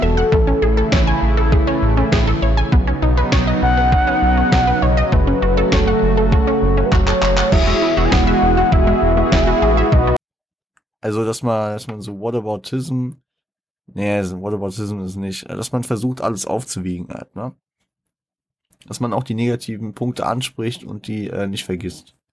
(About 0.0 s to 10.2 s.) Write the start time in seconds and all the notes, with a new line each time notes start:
Already playing: E3 G3 B3 F#4
0.02 E1 A4 E5
0.17 F#5
0.32 A1 C#3 E3 A3 E4, kick
0.47 C#4
0.62 A1 G#4
0.77 A4
0.92 A1 C#5, kick, snare
1.07 G#5
1.22 A1
1.37 A4
1.52 G#4, kick
1.67 C#4
1.82 A1
1.97 C#4
2.12 A1 G#4, kick, snare
2.27 A4
2.42 A1 C#5
2.57 G#5
2.72 B1 C#3 F#3 B3 D#4, kick
2.87 C#4
3.02 B1 D#4
3.17 B4
3.32 B1 C#5, kick, snare
3.47 D#5
3.62 B1 F#5
3.77 B4
3.92 D#4, kick
4.07 C#4
4.22 B1
4.37 C#4
4.52 B1 D#4, kick, snare
4.67 B4
4.82 B1 C#5 D#5
4.97 D#5
5.12 F#1 A3 F#4 B4, kick
5.27 C#4
5.42 F#1 F#4
5.57 A4
5.72 F#1 A4 C#5, kick, snare
5.87 F#5
6.02 F#1
6.17 A4
6.32 F#4, kick
6.47 C#4
6.62 F#1
6.77 C#4
6.86 B4
6.92 F#1 F#4 C#5, kick, clap
7.07 A4, clap
7.22 F#1 C#5, clap
7.37 F#5, clap
7.52 E1 E3 F#3 G#3 B3 E4 F#4 G#4 E5, kick, crash
7.67 G#3
7.82 E4
7.97 E1 E4 F#4 G#4
8.05 G#5
8.12 E1 G#4 F#5, kick, snare
8.27 E4 F#4 G#4 E5
8.42 E1
8.57 F#4
8.72 E1 E4 F#4 G#4 E5, kick
8.87 G#3
9.02 E1
9.17 G#3 E4 F#4 G#4
9.32 E1 E4, kick, snare
9.47 E4 F#4 G#4
9.62 A1 G#4
9.77 E5
9.92 B1 D#3 F#3 D#4 F#4 B4 D#5, kick
10.07 B3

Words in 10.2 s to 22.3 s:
Also, dass man, dass man so Whataboutism, nee, Whataboutism ist nicht, dass man versucht, alles aufzuwiegen halt, ne? Dass man auch die negativen Punkte anspricht und die äh, nicht vergisst,